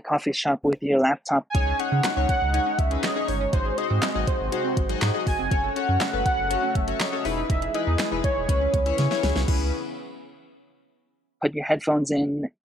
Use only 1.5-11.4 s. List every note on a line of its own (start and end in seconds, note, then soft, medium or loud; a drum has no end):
1.50 1.81 G#5 loud
1.54 1.73 C#2 loud
1.54 3.51 C#3 medium
1.54 5.48 G#3 medium
1.54 1.74 C#4 medium
1.54 1.74 D#4 medium
1.54 3.51 D#4 medium
1.54 1.75 G#4 medium
1.54 1.64 C#5 loud
1.54 1.75 C#5 medium
1.54 kick loud
1.54 closed hi-hat medium
1.67 1.76 G#4 medium
1.79 2.09 C#4 medium
1.79 2.09 D#4 medium
1.79 2.09 G#4 medium
1.79 2.09 C#5 medium
1.79 2.29 F#5 loud
1.79 closed hi-hat medium
1.92 2.01 C#3 loud
1.92 2.01 C#4 medium
2.04 2.13 G#3 medium
2.04 snare medium
2.04 clap loud
2.04 closed hi-hat loud
2.16 2.26 C#2 loud
2.16 2.26 D#3 medium
2.16 2.46 C#4 medium
2.16 2.46 D#4 medium
2.16 2.46 G#4 medium
2.16 2.46 C#5 medium
2.29 2.38 C#5 loud
2.29 2.80 F#5 loud
2.29 kick medium
2.29 closed hi-hat medium
2.42 2.59 C#2 medium
2.53 2.83 C#4 medium
2.53 2.83 D#4 medium
2.53 2.63 D#4 medium
2.53 2.84 G#4 medium
2.53 2.84 C#5 medium
2.53 closed hi-hat medium
2.66 2.75 C#4 medium
2.79 2.97 C#2 medium
2.79 2.88 G#3 medium
2.79 3.03 E5 loud
2.79 kick medium
2.79 closed hi-hat medium
2.91 3.00 D#3 medium
2.91 3.11 C#4 medium
2.91 3.11 D#4 medium
2.91 3.11 G#4 medium
2.91 3.11 B4 medium
2.91 closed hi-hat medium
3.03 3.12 C#5 loud
3.03 3.30 D#5 loud
3.03 snare medium
3.03 clap loud
3.03 closed hi-hat medium
3.16 3.45 C#4 medium
3.16 3.46 D#4 medium
3.16 3.25 G#4 medium
3.16 3.46 G#4 medium
3.16 3.46 C#5 medium
3.28 3.46 G1 loud
3.28 3.37 D#4 medium
3.28 3.52 C#5 medium
3.28 open hi-hat medium
3.41 3.50 C#4 medium
3.53 3.71 G#1 loud
3.53 5.49 C3 medium
3.53 3.73 D#4 medium
3.53 3.73 F#4 medium
3.53 7.21 F#4 medium
3.53 3.73 G#4 medium
3.53 3.79 C5 loud
3.53 3.62 C5 loud
3.53 3.73 C5 medium
3.53 kick loud
3.53 closed hi-hat medium
3.65 3.74 G#4 medium
3.78 4.07 D#4 medium
3.78 4.08 F#4 medium
3.78 4.08 G#4 medium
3.78 4.08 C5 medium
3.78 4.29 D#5 loud
3.78 closed hi-hat medium
3.90 3.99 G#2 loud
3.90 3.99 C4 medium
4.02 4.12 G#3 medium
4.02 snare medium
4.02 clap loud
4.02 closed hi-hat loud
4.15 4.24 G#1 medium
4.15 4.24 F#3 medium
4.15 4.45 D#4 medium
4.15 4.45 F#4 medium
4.15 4.45 G#4 medium
4.15 4.45 D#5 medium
4.27 5.02 C5 medium
4.27 4.36 C5 loud
4.27 kick loud
4.27 closed hi-hat medium
4.40 4.49 G#1 medium
4.52 4.82 D#4 medium
4.52 4.61 F#4 medium
4.52 4.82 F#4 medium
4.52 4.82 G#4 medium
4.52 4.82 C5 medium
4.52 closed hi-hat medium
4.65 4.74 C4 medium
4.77 4.95 G#1 medium
4.77 4.86 G#3 medium
4.77 kick medium
4.77 closed hi-hat medium
4.89 4.98 F#3 medium
4.89 5.09 D#4 medium
4.89 5.09 F#4 medium
4.89 5.09 G#4 medium
4.89 5.09 D#5 medium
4.89 closed hi-hat medium
5.01 5.11 G#2 loud
5.01 5.11 C5 loud
5.01 snare medium
5.01 clap loud
5.01 closed hi-hat medium
5.14 5.44 D#4 medium
5.14 5.44 F#4 medium
5.14 5.44 G#4 medium
5.14 5.23 G#4 medium
5.14 5.44 D#5 medium
5.27 5.36 G#1 loud
5.27 5.36 F#4 medium
5.27 5.78 G#5 loud
5.27 kick medium
5.27 open hi-hat medium
5.39 5.48 F1 medium
5.39 5.48 C4 medium
5.51 5.69 F#1 medium
5.51 7.23 C#3 medium
5.51 7.23 A3 medium
5.51 5.71 C#4 medium
5.51 5.71 F#4 medium
5.51 5.71 A4 medium
5.51 5.60 C#5 loud
5.51 5.71 C#5 medium
5.51 kick loud
5.51 closed hi-hat medium
5.64 5.73 A4 medium
5.76 6.06 C#4 medium
5.76 6.06 F#4 medium
5.76 6.06 A4 medium
5.76 6.06 C#5 medium
5.76 6.25 F#5 loud
5.76 closed hi-hat medium
5.89 5.98 F#2 loud
5.89 5.98 C#4 medium
6.01 6.10 A3 medium
6.01 snare medium
6.01 clap loud
6.01 closed hi-hat medium
6.13 6.22 F#1 loud
6.13 6.22 F#3 medium
6.13 6.43 C#4 medium
6.13 6.43 F#4 medium
6.13 6.43 A4 medium
6.13 6.43 B4 medium
6.26 6.35 C#5 loud
6.26 6.77 F#5 loud
6.26 kick medium
6.26 closed hi-hat medium
6.38 6.56 F#1 medium
6.50 6.80 C#4 medium
6.50 6.80 F#4 medium
6.50 6.60 F#4 medium
6.50 6.80 A4 medium
6.50 6.80 C#5 medium
6.50 closed hi-hat medium
6.63 6.72 C#4 medium
6.75 6.93 F#1 loud
6.75 6.84 A3 medium
6.75 7.02 E5 loud
6.75 kick medium
6.75 closed hi-hat medium
6.87 6.97 F#3 medium
6.87 7.07 C#4 medium
6.87 7.07 F#4 medium
6.87 7.08 A4 medium
6.87 7.08 C#5 medium
6.87 closed hi-hat medium
7.00 7.09 C#5 loud
7.00 7.27 D#5 loud
7.00 snare medium
7.00 clap loud
7.00 closed hi-hat medium
7.12 7.25 C#4 medium
7.12 7.25 F#4 medium
7.12 7.22 A4 medium
7.12 7.25 A4 medium
7.12 7.25 C#5 medium
7.25 7.43 E1 loud
7.25 8.48 E3 medium
7.25 8.48 G#3 medium
7.25 7.65 D#4 medium
7.25 7.65 E4 medium
7.25 7.34 E4 medium
7.25 9.46 G#4 medium
7.25 7.65 G#4 medium
7.25 7.65 B4 medium
7.25 7.49 E5 loud
7.25 open hi-hat medium
7.37 7.46 D#4 loud
7.50 7.68 E1 loud
7.50 7.59 D#5 loud
7.50 7.76 E5 loud
7.50 kick loud
7.50 closed hi-hat medium
7.62 7.71 G#4 medium
7.62 closed hi-hat soft
7.74 8.04 D#4 medium
7.74 8.04 E4 medium
7.74 8.04 G#4 medium
7.74 8.04 B4 medium
7.74 8.24 D#5 loud
7.74 closed hi-hat medium
7.87 7.96 E2 loud
7.87 7.96 D#4 medium
7.99 8.08 G#3 medium
7.99 snare medium
7.99 clap loud
7.99 closed hi-hat medium
8.12 8.21 E1 medium
8.12 8.21 E3 medium
8.12 8.41 D#4 medium
8.12 8.41 E4 medium
8.12 8.42 G#4 medium
8.12 8.42 B4 medium
8.24 8.95 C#5 medium
8.24 8.33 D#5 loud
8.24 kick medium
8.24 closed hi-hat medium
8.37 8.46 E1 medium
8.49 8.67 C#2 loud
8.49 9.47 C#3 medium
8.49 9.47 B3 medium
8.49 8.79 C#4 medium
8.49 8.79 E4 medium
8.49 8.58 E4 medium
8.49 8.79 G#4 medium
8.49 8.79 B4 medium
8.49 kick loud
8.49 closed hi-hat medium
8.61 8.70 C#4 medium
8.74 8.92 C#2 loud
8.74 8.83 B3 medium
8.74 kick medium
8.74 closed hi-hat medium
8.86 8.95 E3 medium
8.86 9.06 C#4 medium
8.86 9.06 E4 medium
8.86 9.06 G#4 medium
8.86 9.06 C#5 medium
8.86 closed hi-hat medium
8.98 9.08 C#3 loud
8.98 9.08 C#5 loud
8.98 snare medium
8.98 closed hi-hat medium
9.11 9.41 C#4 medium
9.11 9.41 E4 medium
9.11 9.41 G#4 medium
9.11 9.20 B4 medium
9.11 9.41 C#5 loud
9.11 snare medium
9.23 9.32 C#2 medium
9.23 9.32 E4 medium
9.23 snare medium
9.23 open hi-hat medium
9.36 9.45 C2 medium
9.36 9.45 C#4 medium
9.36 snare loud
9.48 9.71 C#2 loud
9.48 9.71 E3 medium
9.48 9.71 B3 medium
9.48 9.71 C#4 medium
9.48 9.71 E4 medium
9.48 9.71 G#4 medium
9.48 9.71 B4 medium
9.48 kick loud
9.48 crash medium